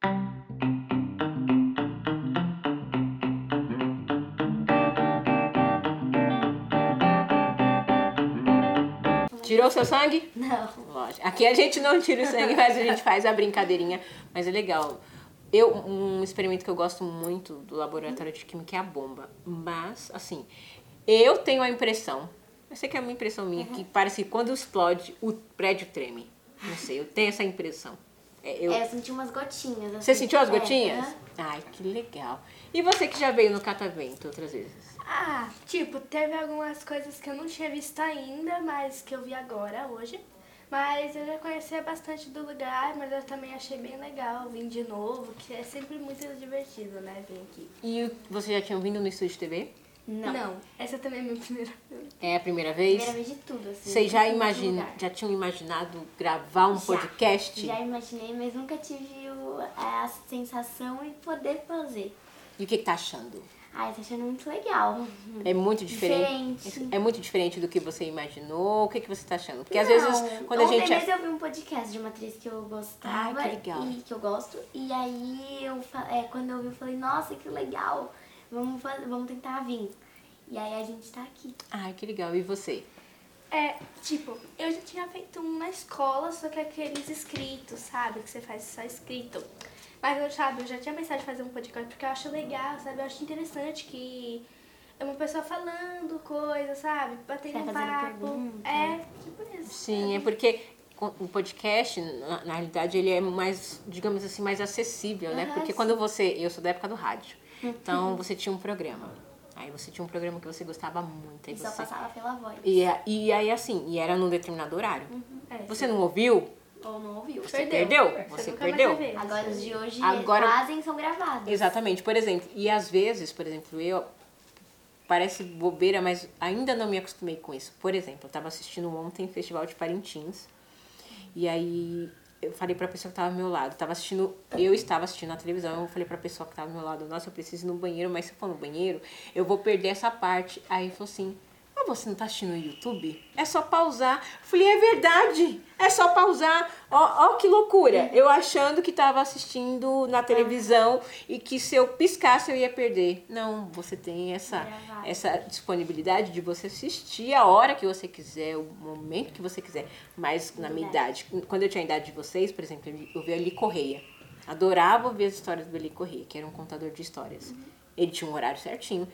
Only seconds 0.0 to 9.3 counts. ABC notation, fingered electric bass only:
X:1
M:4/4
L:1/16
Q:"Swing 16ths" 1/4=103
K:Cm
V:1 name="Fingered electric bass" clef=bass
C,,3 C,,2 z G,,3 C,3 B,,,3 C, | C,, z2 C,,3 C,,3 C,2 A,,,3 D,,2 | C,,3 C,,2 z G,,3 C,3 B,,,3 C, | C,, z2 C,,3 C,,3 C,2 A,,,3 D,,2 |]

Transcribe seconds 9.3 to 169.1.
que Tirou seu sangue? Não. Lógico. Aqui a gente não tira o sangue, mas a gente faz a brincadeirinha. Mas é legal. Eu, um experimento que eu gosto muito do laboratório de química é a bomba. Mas, assim, eu tenho a impressão, eu sei que é uma impressão minha, que parece que quando explode, o prédio treme. Não sei, eu tenho essa impressão. É, eu- É, eu senti umas gotinhas. Você assim. sentiu as É, gotinhas? aham. Ai, que legal. E você que já veio no Catavento outras vezes? Ah, tipo, teve algumas coisas que eu não tinha visto ainda, mas que eu vi agora, hoje. Mas eu já conhecia bastante do lugar, mas eu também achei bem legal vir de novo, que é sempre muito divertido, né, vir aqui. E você já tinha vindo no estúdio de TV? Não. essa também é a minha primeira vez. É a primeira vez? Primeira vez de tudo, assim. Vocês já, imagina, já tinham imaginado gravar um Já. podcast? Já imaginei, mas nunca tive o- a sensação e poder fazer. E o que, que tá achando? Ai, tô achando muito legal. É muito diferente? Diferente. É muito diferente do que você imaginou? O que, que você tá achando? Porque às Não, vezes, quando a ontem gente. mesmo eu vi um podcast de uma atriz que eu gostava Ai, que legal. e que eu gosto. E aí, eu, é, quando eu vi, eu falei, nossa, que legal. Vamos, fazer, vamos tentar vir. E aí a gente tá aqui. Ai, que legal. E você? É, tipo, eu já tinha feito um na escola, só que aqueles escritos, sabe? Que você faz só escrito. Mas eu, sabe, eu já tinha pensado em fazer um podcast porque eu acho legal, sabe? Eu acho interessante que é uma pessoa falando coisas, sabe? Batendo Vai um papo. pergunta. É, tipo isso. Sim, é porque o podcast, na, na realidade, ele é mais, digamos assim, mais acessível, né? Porque sim. quando você. Eu sou da época do rádio. Então você tinha um programa. Aí você tinha um programa que você gostava muito. Aí E só você... passava pela voz. E, e aí, assim, e era num determinado horário. É, Você não ouviu? Ou não ouviu. Você perdeu. Você nunca mais perdeu. Agora os de hoje Agora- fazem são gravados. Exatamente. Por exemplo, e às vezes, por exemplo, eu. Parece bobeira, mas ainda não me acostumei com isso. Por exemplo, eu estava assistindo ontem o Festival de Parintins. E aí eu falei pra pessoa que tava ao meu lado. Tava assistindo, eu estava assistindo na televisão, eu falei pra pessoa que tava ao meu lado, nossa, eu preciso ir no banheiro, mas se eu for no banheiro, eu vou perder essa parte. Aí falou assim. Mas você não tá assistindo no YouTube? É só pausar. Falei, é verdade. É só pausar. Ó, ó que loucura. Eu achando que tava assistindo na televisão e que se eu piscasse eu ia perder. Não, você tem essa, Gravado. essa disponibilidade de você assistir a hora que você quiser, o momento que você quiser. Mas na minha idade, quando eu tinha a idade de vocês, por exemplo, eu vi ali Correia. Adorava ouvir as histórias do Eli Correia, que era um contador de histórias. Ele tinha um horário certinho.